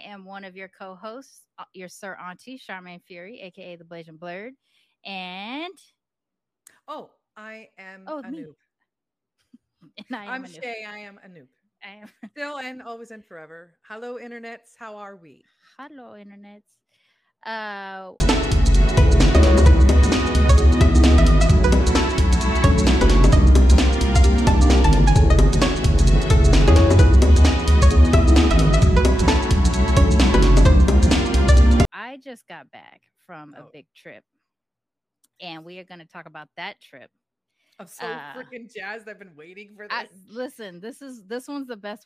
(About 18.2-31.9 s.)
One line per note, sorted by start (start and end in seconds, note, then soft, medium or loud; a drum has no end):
18.20 18.27 F#1 medium
18.20 21.46 E3 medium
18.20 19.64 A3 medium
18.20 19.64 C#4 medium
18.20 22.24 F#4 medium
18.20 21.46 G#4 loud
18.20 22.24 B4 medium
18.20 19.66 E5 medium
18.20 cross-stick soft
18.20 closed hi-hat medium
18.20 shaker medium
18.29 18.52 A4 loud
18.29 snare loud
18.29 shaker medium
18.43 shaker soft
18.52 18.84 F#1 medium
18.52 kick medium
18.52 open hi-hat medium
18.66 closed hi-hat medium
18.66 shaker medium
18.74 closed hi-hat medium
18.74 shaker medium
18.89 closed hi-hat soft
18.89 shaker soft
18.97 19.30 F#1 loud
18.97 19.17 E4 medium
18.97 19.17 G#4 medium
18.97 19.17 A4 medium
18.97 19.21 B4 medium
18.97 19.17 E5 medium
18.97 kick loud
18.97 open hi-hat loud
19.12 shaker medium
19.20 snare loud
19.20 shaker medium
19.35 19.63 C#2 medium
19.35 19.42 E4 medium
19.35 19.42 G#4 medium
19.35 19.42 A4 medium
19.35 19.42 C#5 medium
19.35 19.58 D#5 loud
19.35 cross-stick soft
19.35 closed hi-hat medium
19.35 high bongo medium
19.35 shaker soft
19.43 19.58 E4 medium
19.43 19.58 G#4 medium
19.43 19.58 A4 medium
19.43 19.58 C#5 medium
19.43 snare medium
19.43 open hi-hat medium
19.58 closed hi-hat soft
19.58 high bongo medium
19.58 shaker medium
19.66 19.98 C#2 loud
19.66 21.48 B3 medium
19.66 19.81 B3 loud
19.66 19.81 D#4 medium
19.66 19.81 E4 medium
19.66 19.81 G#4 loud
19.66 19.90 B4 loud
19.66 21.48 D#5 medium
19.66 kick loud
19.66 closed hi-hat medium
19.66 shaker medium
19.80 shaker soft
19.85 21.49 D#5 medium
19.89 open hi-hat loud
19.89 high bongo medium
20.03 20.10 C#2 medium
20.03 cross-stick soft
20.03 closed hi-hat medium
20.03 shaker medium
20.12 snare loud
20.12 shaker medium
20.26 shaker soft
20.35 20.67 C#2 medium
20.35 open hi-hat medium
20.49 20.73 C#5 loud
20.49 kick medium
20.49 closed hi-hat medium
20.49 shaker medium
20.58 20.92 B3 medium
20.58 20.92 D#4 medium
20.58 20.92 E4 medium
20.58 20.92 G#4 loud
20.58 closed hi-hat medium
20.58 shaker medium
20.72 closed hi-hat soft
20.72 shaker soft
20.81 21.13 C#2 loud
20.81 21.04 E5 loud
20.81 kick loud
20.81 open hi-hat loud
20.81 high bongo medium
20.95 21.13 B3 medium
20.95 21.13 D#4 medium
20.95 21.13 E4 medium
20.95 21.13 G#4 loud
20.95 shaker medium
21.04 snare loud
21.04 shaker medium
21.18 21.46 G#1 medium
21.18 21.32 E5 medium
21.18 cross-stick soft
21.18 closed hi-hat medium
21.18 shaker soft
21.26 open hi-hat medium
21.41 21.55 E5 medium
21.41 shaker medium
21.49 21.82 B1 loud
21.49 21.69 A3 medium
21.49 23.31 A3 medium
21.49 23.31 C#4 medium
21.49 21.69 C#4 medium
21.49 21.69 D4 medium
21.49 23.33 E4 medium
21.49 21.69 F#4 medium
21.49 23.31 F#4 loud
21.49 kick loud
21.49 closed hi-hat medium
21.49 shaker medium
21.64 23.33 A4 medium
21.64 21.87 B4 loud
21.64 shaker soft
21.72 open hi-hat loud
21.72 high bongo medium
21.87 21.93 B1 medium
21.87 cross-stick soft
21.87 closed hi-hat medium
21.87 shaker medium
21.95 22.19 A4 medium
21.95 snare loud
21.95 shaker medium
22.10 shaker soft
22.15 22.50 B1 medium
22.15 23.33 C#5 medium
22.15 kick medium
22.15 open hi-hat medium
22.33 closed hi-hat medium
22.33 shaker medium
22.41 closed hi-hat medium
22.41 shaker medium
22.55 closed hi-hat soft
22.55 shaker soft
22.64 22.96 B1 loud
22.64 22.84 A3 medium
22.64 22.84 C#4 medium
22.64 22.84 D4 medium
22.64 22.84 A4 medium
22.64 22.88 C#5 medium
22.64 kick loud
22.64 open hi-hat loud
22.78 shaker medium
22.87 snare loud
22.87 shaker medium
23.01 23.30 F#1 medium
23.01 23.08 A3 medium
23.01 23.08 C#4 medium
23.01 23.08 D4 medium
23.01 23.08 F#4 loud
23.01 23.24 B4 loud
23.01 cross-stick soft
23.01 closed hi-hat medium
23.01 high bongo medium
23.01 shaker soft
23.10 23.24 A3 medium
23.10 23.24 C#4 medium
23.10 23.24 D4 medium
23.10 23.24 F#4 medium
23.10 snare medium
23.10 open hi-hat medium
23.24 high bongo medium
23.24 shaker medium
23.32 23.65 C2 loud
23.32 25.14 A#3 medium
23.32 23.47 A#3 loud
23.32 25.14 C4 medium
23.32 23.47 D4 medium
23.32 23.47 D#4 medium
23.32 25.16 F4 medium
23.32 25.14 G4 loud
23.32 23.47 G4 loud
23.32 23.56 D#5 loud
23.32 kick loud
23.32 closed hi-hat medium
23.32 shaker medium
23.47 shaker soft
23.55 25.16 A#4 medium
23.55 open hi-hat loud
23.55 high bongo medium
23.70 23.76 C2 loud
23.70 cross-stick soft
23.70 closed hi-hat medium
23.70 shaker medium
23.78 snare loud
23.78 shaker medium
23.84 25.16 D5 medium
23.93 shaker soft
24.01 24.33 C2 medium
24.01 open hi-hat loud
24.15 24.39 F5 medium
24.15 kick medium
24.15 closed hi-hat medium
24.15 shaker medium
24.24 24.58 A#3 medium
24.24 24.58 D4 medium
24.24 24.58 D#4 medium
24.24 24.58 G4 loud
24.24 closed hi-hat medium
24.24 shaker medium
24.38 closed hi-hat soft
24.38 shaker soft
24.47 24.79 C2 loud
24.47 24.71 A5 loud
24.47 kick loud
24.47 open hi-hat loud
24.47 high bongo medium
24.61 24.79 A#3 loud
24.61 24.79 D4 medium
24.61 24.79 D#4 medium
24.61 24.79 G4 loud
24.61 shaker medium
24.70 snare loud
24.70 shaker medium
24.84 25.13 G1 medium
24.84 24.98 A5 medium
24.84 cross-stick soft
24.84 closed hi-hat medium
24.84 shaker soft
24.93 open hi-hat loud
25.07 25.21 G#5 medium
25.07 shaker medium
25.16 25.48 F#1 loud
25.16 28.79 E3 medium
25.16 26.97 A3 medium
25.16 26.97 C#4 medium
25.16 25.36 E4 medium
25.16 29.57 F#4 medium
25.16 28.79 G#4 loud
25.16 25.36 G#4 medium
25.16 25.36 A4 medium
25.16 25.36 C#5 medium
25.16 kick loud
25.16 closed hi-hat medium
25.16 shaker medium
25.30 25.54 D#5 loud
25.30 shaker soft
25.39 open hi-hat loud
25.39 high bongo medium
25.52 25.60 F#1 medium
25.52 29.57 B4 medium
25.52 cross-stick soft
25.52 closed hi-hat medium
25.52 shaker medium
25.62 25.85 C#5 loud
25.62 snare loud
25.62 shaker medium
25.67 26.99 E5 medium
25.76 shaker soft
25.84 26.17 F#1 medium
25.84 kick medium
25.84 open hi-hat loud
25.99 closed hi-hat medium
25.99 shaker medium
26.07 closed hi-hat medium
26.07 shaker medium
26.22 closed hi-hat soft
26.22 shaker soft
26.30 26.69 F#1 loud
26.30 26.50 E4 medium
26.30 26.50 G#4 medium
26.30 26.54 A4 medium
26.30 26.50 A4 medium
26.30 26.50 E5 medium
26.30 kick loud
26.30 open hi-hat loud
26.45 shaker medium
26.53 snare loud
26.53 shaker medium
26.68 26.96 F#2 loud
26.68 26.75 E4 medium
26.68 26.75 G#4 medium
26.68 26.91 G#4 medium
26.68 26.75 A4 medium
26.68 26.75 C#5 loud
26.68 cross-stick soft
26.68 closed hi-hat medium
26.68 high bongo medium
26.68 shaker soft
26.76 26.91 E4 medium
26.76 26.91 G#4 medium
26.76 26.91 A4 medium
26.76 26.91 C#5 medium
26.76 snare medium
26.76 open hi-hat loud
26.91 high bongo medium
26.91 shaker medium
26.99 27.31 C#2 loud
26.99 28.80 B3 medium
26.99 27.14 B3 loud
26.99 27.14 D#4 medium
26.99 27.14 E4 medium
26.99 27.14 G#4 loud
26.99 27.23 B4 loud
26.99 28.80 D#5 medium
26.99 kick loud
26.99 closed hi-hat medium
26.99 shaker medium
27.13 shaker soft
27.22 open hi-hat loud
27.22 high bongo medium
27.29 28.82 D#5 medium
27.36 27.43 C#2 medium
27.36 cross-stick soft
27.36 closed hi-hat medium
27.36 shaker medium
27.45 snare loud
27.45 shaker medium
27.59 shaker soft
27.68 28.00 C#2 medium
27.68 open hi-hat loud
27.82 28.06 C#5 loud
27.82 kick medium
27.82 closed hi-hat medium
27.82 shaker medium
27.91 28.25 B3 medium
27.91 28.25 D#4 medium
27.91 28.25 E4 medium
27.91 28.25 G#4 loud
27.91 closed hi-hat medium
27.91 shaker medium
28.05 closed hi-hat soft
28.05 shaker soft
28.13 28.46 C#2 loud
28.13 28.37 E5 medium
28.13 kick loud
28.13 open hi-hat loud
28.13 high bongo medium
28.28 28.46 B3 loud
28.28 28.45 D#4 medium
28.28 28.46 E4 medium
28.28 28.46 G#4 loud
28.28 shaker medium
28.36 snare loud
28.36 shaker medium
28.51 28.79 G#1 medium
28.51 28.65 E5 medium
28.51 cross-stick soft
28.51 closed hi-hat medium
28.51 shaker soft
28.59 open hi-hat loud
28.73 28.88 E5 medium
28.73 shaker medium
28.82 29.14 B1 loud
28.82 30.64 A3 medium
28.82 29.02 A3 medium
28.82 30.63 C#4 medium
28.82 29.02 C#4 medium
28.82 29.02 D4 medium
28.82 30.66 E4 medium
28.82 30.64 F#4 loud
28.82 29.02 F#4 medium
28.82 kick loud
28.82 closed hi-hat medium
28.82 shaker medium
28.96 29.20 B4 loud
28.96 shaker soft
29.05 open hi-hat loud
29.05 high bongo medium
29.14 30.66 A4 medium
29.19 29.26 B1 loud
29.19 30.65 C#5 medium
29.19 cross-stick soft
29.19 closed hi-hat medium
29.19 shaker medium
29.28 29.52 A4 loud
29.28 snare loud
29.28 shaker medium
29.42 shaker soft
29.51 29.83 B1 medium
29.51 kick medium
29.51 open hi-hat loud
29.65 closed hi-hat medium
29.65 shaker medium
29.74 closed hi-hat medium
29.74 shaker medium
29.88 closed hi-hat soft
29.88 shaker soft
29.97 30.29 B1 loud
29.97 30.17 A3 medium
29.97 30.16 C#4 medium
29.97 30.16 D4 medium
29.97 30.16 A4 medium
29.97 30.20 C#5 loud
29.97 kick loud
29.97 open hi-hat loud
30.11 shaker medium
30.20 snare loud
30.20 shaker medium
30.34 30.62 F#1 medium
30.34 30.41 A3 medium
30.34 30.41 C#4 medium
30.34 30.41 D4 medium
30.34 30.41 F#4 loud
30.34 30.57 B4 loud
30.34 cross-stick soft
30.34 closed hi-hat soft
30.34 high bongo medium
30.34 shaker soft
30.42 30.57 A3 medium
30.42 30.57 C#4 medium
30.42 30.57 D4 medium
30.42 30.57 F#4 medium
30.42 snare medium
30.42 open hi-hat loud
30.57 high bongo medium
30.57 shaker medium
30.65 30.98 C2 loud
30.65 30.80 A#3 loud
30.65 31.85 A#3 medium
30.65 31.85 C4 medium
30.65 30.80 D4 medium
30.65 30.80 D#4 medium
30.65 31.85 F4 medium
30.65 30.80 G4 loud
30.65 31.85 G4 medium
30.65 30.89 C5 loud
30.65 kick loud
30.65 closed hi-hat medium
30.65 shaker medium
30.76 31.85 A#4 medium
30.76 shaker soft
30.88 open hi-hat loud
30.88 high bongo medium
30.99 31.85 D5 medium
30.99 cross-stick soft
30.99 closed hi-hat medium
30.99 shaker medium
31.03 31.09 C2 medium
31.11 snare loud
31.11 shaker medium
31.26 shaker soft
31.34 31.66 C2 medium
31.34 open hi-hat loud
31.48 31.72 D5 loud
31.48 kick medium
31.48 closed hi-hat medium
31.48 shaker medium
31.57 31.85 A#3 medium
31.57 31.85 D4 medium
31.57 31.85 D#4 medium
31.57 31.85 G4 loud
31.57 closed hi-hat medium
31.57 shaker medium
31.71 closed hi-hat soft
31.71 shaker soft
31.80 31.85 C2 loud
31.80 31.85 F5 medium
31.80 kick loud
31.80 open hi-hat loud
31.80 high bongo medium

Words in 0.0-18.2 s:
am one of your co hosts, uh, your Sir Auntie, Charmaine Fury, aka the Blazing Blerd. And. Oh, I am oh, a me. noob. and I am I'm Shay. I am a noob. I am still and always and forever. Hello, internets. How are we? Hello, internets. Uh,